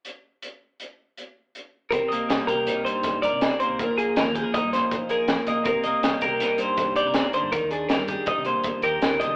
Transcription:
<<
  \new Staff \with { instrumentName = "Clean electric guitar" } { \time 5/4 \key c \minor \tempo 4 = 160 r1 r4 | bes'8 ees''4 bes'4 c''4 d''4 c''8 | bes'8 aes'8 bes'8 aes'8 ees''8 c''4 bes'4 ees''8 | bes'8 ees''4 bes'4 c''4 d''4 c''8 |
bes'8 aes'8 bes'8 aes'8 ees''8 c''4 bes'4 ees''8 | }
  \new Staff \with { instrumentName = "Clean electric guitar" } { \time 5/4 \key c \minor << { r1 r4 | r8 bes4 g'8 ees'4. bes'4 bes8~ | bes8 bes4 g'16 bes'16 ees'4. aes'4 bes8~ | bes8 bes4 g'8 ees'4. g'16 bes'4~ bes'16 |
r8 d'4 g'8 ees'4. g'4. | } \\ { r1 r4 | c4 g4. g,4. c4 | bes,4 f4. bes,4. bes,4 | c4 g4. g,4. c8 d8 |
ees4 g4. bes,4. ees8 d8 | } >> }
  \new Staff \with { instrumentName = "Fingered electric bass" } { \clef bass \time 5/4 \key c \minor r1 r4 | c,16 r16 c,16 r16 c16 r16 c8 c,8 r8 c,8 g,16 c8 r8 c,16 | bes,,16 bes,,8. aes,,16 ees,8 r8 g,8 r8. bes,,8 f,16 r16 bes,8 | c,16 r16 c,16 r16 c16 r16 c8 c,8 r8 c,8 g,16 c8 r8 g,16 |
ees,16 ees,8. d,16 g,8 r8 c8 r8. ees,8 d,8 c,8 | }
  \new DrumStaff \with { instrumentName = "Drums" } \drummode { \time 5/4 hh4 hh4 hh4 hh4 hh4 | <hh bd>8 hh8 <hh sn>8 <hh bd>8 hh8 hh8 <hh bd sn>8 hh8 <hh sn>8 hh8 | <hh bd>8 hh8 <hh sn>8 <hh bd>8 <hh bd>8 <hh sn>8 <hh bd>8 hh8 <hh sn>8 <hh bd>8 | <hh bd>8 hh8 <hh sn>8 <hh bd>8 <hh sn>8 hh8 <hh bd sn>8 hh8 <hh sn>8 hh8 |
<hh bd>8 hh8 <hh sn>8 <hh bd>8 <hh bd>8 hh8 <hh bd>8 hh8 <hh sn>8 <hh bd>8 | }
>>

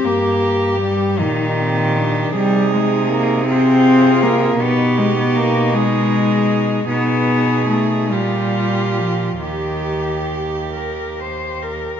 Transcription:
<<
  \new Staff \with { instrumentName = "Cello" } { \time 6/8 \key ees \major \tempo 4. = 52 g'4. g'4. | aes'4. aes'4. | g'4. aes'4. | gis'4. g'4. |
g'2~ g'8. r16 | }
  \new Staff \with { instrumentName = "Cello" } { \time 6/8 \key ees \major g'4. ees'8 c'8 d'8 | ees'4. f'4. | ees'2. | dis'4. f'4. |
g'4. bes'8 c''8 bes'8 | }
  \new Staff \with { instrumentName = "Cello" } { \clef bass \time 6/8 \key ees \major bes4 g8 ees4. | g8 aes8 bes8 c'4 bes8 | ces'8 aes16 ces'16 bes8 aes4. | b4 a8 g4 f8 |
ees4. r4. | }
  \new Staff \with { instrumentName = "Cello" } { \clef bass \time 6/8 \key ees \major g,4. bes,4. | c2. | ces2. | b,4. bes,4. |
ees,2~ ees,8. r16 | }
>>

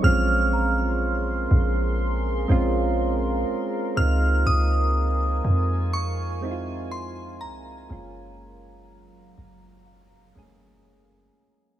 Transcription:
<<
  \new Staff \with { instrumentName = "Synth bell" } { \time 4/4 \key bes \minor \tempo 4 = 61 f'''2 r2 | f'''8 ees'''4. des'''4 c'''8 bes''8~ | bes''2. r4 | }
  \new Staff \with { instrumentName = "Celesta" } { \time 4/4 \key bes \minor r8 bes''2.~ bes''16 r16 | r1 | aes''2 f''2 | }
  \new Staff \with { instrumentName = "Ambient pad" } { \time 4/4 \key bes \minor << { <aes' c'''>1 | <f' aes''>1 | <ges bes''>1 | } \\ { bes'1~ | bes'1 | f''1 | } >> }
  \new Staff \with { instrumentName = "Synth keys" } { \time 4/4 \key bes \minor <aes c' des' f'>4. r4 <aes c' des' f'>4~ <aes c' des' f'>16 r16 | <aes c' ees' f'>4. r4 <aes c' ees' fes' f'>4~ <aes c' ees' fes' f'>16 r16 | <aes bes des' f'>4. r4 <aes a bes des' aes'>4~ <aes a bes des' aes'>16 r16 | }
  \new Staff \with { instrumentName = "808-style bass" } { \clef bass \time 4/4 \key bes \minor bes,,4. bes,,4 bes,,4 r8 | des,8 des,4 f,2 c,8 | ges,,4. ges,,4 ges,,4 r8 | }
>>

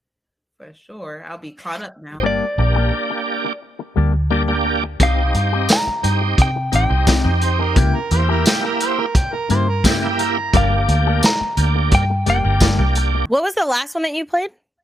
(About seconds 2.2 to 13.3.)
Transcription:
<<
  \new Staff \with { instrumentName = "Clean electric guitar" } { \time 4/4 \key g \minor \tempo 4 = 87 d''2 r2 | f''4 bes''4 g''8 g''4 r8 | r1 | f''4 bes''4 g''8 g''4 r8 | }
  \new Staff \with { instrumentName = "Harmonica" } { \time 4/4 \key g \minor r1 | r2. r8 c''16 bes'16 | g''16 ais'16 c''16 ais'16 g''16 ais'16 c''16 ais'16 g''16 ais'16 c''16 ais'16 g''8 ais''8 | r1 | }
  \new Staff \with { instrumentName = "Tonewheel organ" } { \time 4/4 \key g \minor r8 <bes d' g'>4~ <bes d' g'>16 r4 r16 <bes d' g'>16 <bes d' g'>8 r16 | <c' ees' g'>4 r8 <c' ees' g'>8. r16 <c' ees' g'>16 <c' ees' g'>16 r16 <c' ees' g'>8. | r8 <ais e' g'>4~ <ais e' g'>16 r4 r16 <ais e' g'>16 <ais e' g'>8 r16 | <bes d' g'>4 r8 <bes d' g'>8. r16 <bes d' g'>16 <bes d' g'>16 r16 <bes d' g'>8. | }
  \new Staff \with { instrumentName = "Clean electric guitar" } { \time 4/4 \key g \minor <g bes d' g'>16 r8 <bes d' g'>16 r4. <g bes d' g'>16 r16 <g bes d' g'>16 r8. | <c c' ees' g'>16 r8 <c' ees' g'>16 r4. <c c' ees' g'>16 r16 <c c' ees' g'>16 r8. | <cis ais e' g'>16 r8 <ais e' g'>16 r4. <cis ais e' g'>16 r16 <cis ais e' g'>16 r8. | <g bes d' g'>16 r8 <bes d' g'>16 r4. <g bes d' g'>16 r16 <g bes d' g'>16 r8. | }
  \new Staff \with { instrumentName = "Fingered electric bass" } { \clef bass \time 4/4 \key g \minor g,,16 r16 bes,,8 r4. d,4. | c,8 g,8 r8 g,8 c8 a,,16 c,8 f,8. | cis,16 r16 e,8 r4. g,4. | g,,8 d,8 r8 d,8 g,8 f,,16 g,,8 c,8. | }
  \new DrumStaff \with { instrumentName = "Drums" } \drummode { \time 4/4 r4 r4 r4 r4 | <hh bd>8 hh8 <hh sn tamb>8 hh8 <hh bd>8 hh8 <hh bd sn tamb>8 hh8 | <hh bd>8 hh8 <hh sn tamb>8 hh8 <hh bd>8 hh8 <hh bd sn tamb>8 hh8 | <hh bd>8 hh8 <hh sn tamb>8 hh8 <hh bd>8 hh8 <hh bd sn tamb>8 hh8 | }
>>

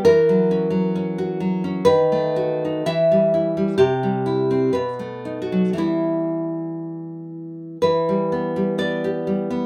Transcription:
\new Staff \with { instrumentName = "Nylon-string guitar" } { \time 2/4 \key e \minor \tempo 4 = 62 << { ais'2 | b'4 e''4 | g'4 \tuplet 3/2 { b'4 fis'8 } | e'4. r8 |
b'4 d''4 | } \\ { e16 fis16 cis'16 fis16 cis'16 fis'16 fis16 cis'16 | dis16 a16 fis'16 dis'16 e16 g16 e'16 g16 | c16 g16 e'16 c'16 b,16 a16 dis'16 fis16 | <e g b>2 |
e16 g16 b16 g16 b16 g'16 g16 b16 | } >> }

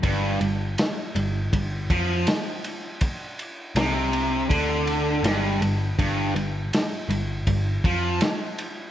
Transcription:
<<
  \new Staff \with { instrumentName = "Distorted electric guitar" } { \clef bass \time 4/4 \key c \major \tempo 4 = 81 g,8 g,8 r8 g,8 g,8 f8 r4 | r4 c4 d4 g,8 g,8 | g,8 g,8 r8 g,8 g,8 f8 r4 | }
  \new Staff \with { instrumentName = "Picked electric bass" } { \clef bass \time 4/4 \key c \major g,,8 g,,8 r8 g,,8 g,,8 f,8 r4 | r4 c,4 d,4 g,,8 g,,8 | g,,8 g,,8 r8 g,,8 g,,8 f,8 r4 | }
  \new DrumStaff \with { instrumentName = "Drums" } \drummode { \time 4/4 <bd cymr>8 cymr8 <cymr sn>8 cymr8 <bd cymr>8 <bd cymr>8 <cymr sn>8 cymr8 | <bd cymr>8 cymr8 <cymr sn>8 cymr8 <bd cymr>8 cymr8 <cymr sn>8 cymr8 | <bd cymr>8 cymr8 <cymr sn>8 cymr8 <bd cymr>8 <bd cymr>8 <cymr sn>8 cymr8 | }
>>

